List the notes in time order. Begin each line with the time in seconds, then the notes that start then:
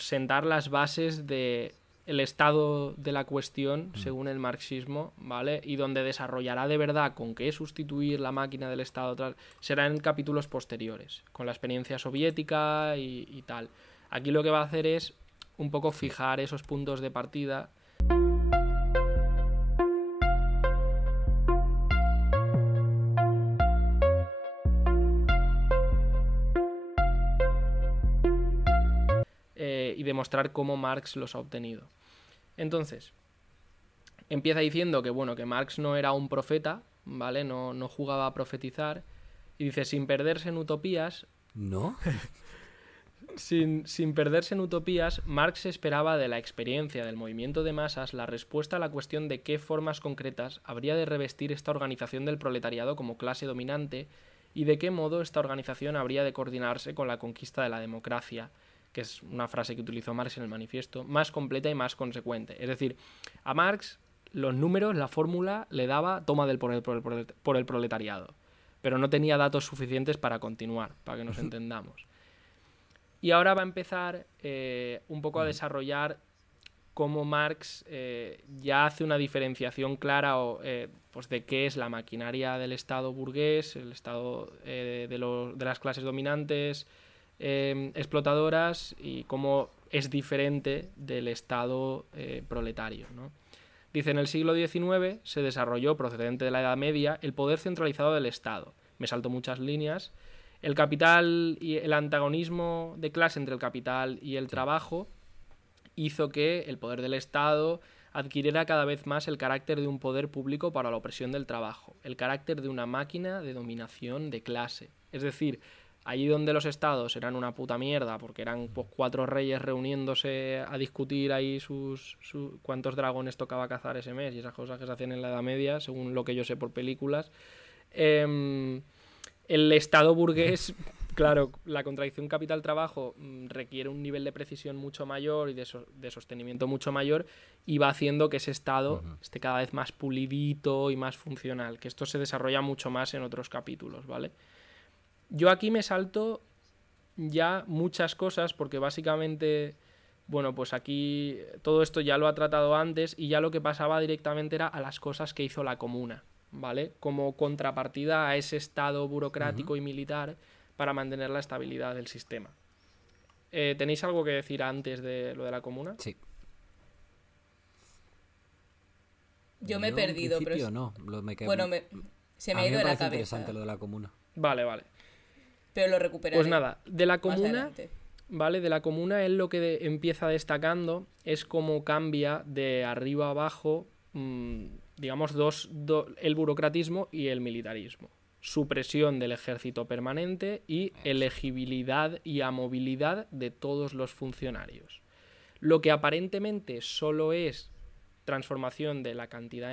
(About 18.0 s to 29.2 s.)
Already playing: A#1 C#5 F5
18.10 F4
18.53 F1 F5
18.95 C5
19.16 F1
19.79 F4
20.22 F1 F5
20.64 C5
21.27 F1
21.48 F4
21.91 A#1 F5
22.33 A#2 C#5
22.54 A#2
23.17 F4
23.60 A#1 F5
24.02 F2 C#5
24.65 A#1
24.86 F4
25.29 F1 F5
25.71 C5
25.92 F1
26.56 F4
26.98 F1 F5
27.40 C5
28.03 F1
28.24 F4
28.67 A#1 F5
29.09 A#2 C#5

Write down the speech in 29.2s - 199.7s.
eh, y demostrar cómo Marx los ha obtenido. Entonces, empieza diciendo que bueno, que Marx no era un profeta, ¿vale? No, no jugaba a profetizar. Y dice, sin perderse en utopías, ¿No? sin, sin perderse en utopías, Marx esperaba de la experiencia del movimiento de masas la respuesta a la cuestión de qué formas concretas habría de revestir esta organización del proletariado como clase dominante y de qué modo esta organización habría de coordinarse con la conquista de la democracia, que es una frase que utilizó Marx en el manifiesto, más completa y más consecuente. Es decir, a Marx los números, la fórmula, le daba toma del por el, por el- por el- por el proletariado, pero no tenía datos suficientes para continuar, para que nos entendamos. Y ahora va a empezar eh, un poco a desarrollar cómo Marx eh, ya hace una diferenciación clara o, eh, pues de qué es la maquinaria del Estado burgués, el Estado de, los- de las clases dominantes, explotadoras y cómo es diferente del Estado proletario. ¿no? Dice, en el siglo XIX se desarrolló, procedente de la Edad Media, el poder centralizado del Estado. Me salto muchas líneas. El capital y el antagonismo de clase entre el capital y el trabajo hizo que el poder del Estado adquiriera cada vez más el carácter de un poder público para la opresión del trabajo, el carácter de una máquina de dominación de clase. Es decir, allí donde los estados eran una puta mierda, porque eran pues, cuatro reyes reuniéndose a discutir ahí sus, su- cuántos dragones tocaba cazar ese mes y esas cosas que se hacían en la Edad Media, según lo que yo sé por películas. Em, el Estado burgués, claro, la contradicción capital-trabajo mm, requiere un nivel de precisión mucho mayor y de, so- de sostenimiento mucho mayor y va haciendo que ese Estado esté cada vez más pulidito y más funcional, que esto se desarrolla mucho más en otros capítulos, ¿vale? Yo aquí me salto ya muchas cosas porque básicamente, bueno, pues aquí todo esto ya lo ha tratado antes y ya lo que pasaba directamente era a las cosas que hizo la comuna, ¿vale? Como contrapartida a ese estado burocrático y militar para mantener la estabilidad del sistema. Eh, ¿Tenéis algo que decir antes de lo de la comuna? Sí. Yo me he en perdido, pero... es- no. Lo, me quedo- Bueno, me- se me ha ido de la cabeza. interesante lo de la comuna. Vale, vale. Pero lo recuperaré. Pues nada, de la comuna. ¿vale? De la comuna él lo que de- empieza destacando es cómo cambia de arriba a abajo, mm, digamos, dos, do- el burocratismo y el militarismo. Supresión del ejército permanente y elegibilidad y amovilidad de todos los funcionarios. Lo que aparentemente solo es transformación de la cantidad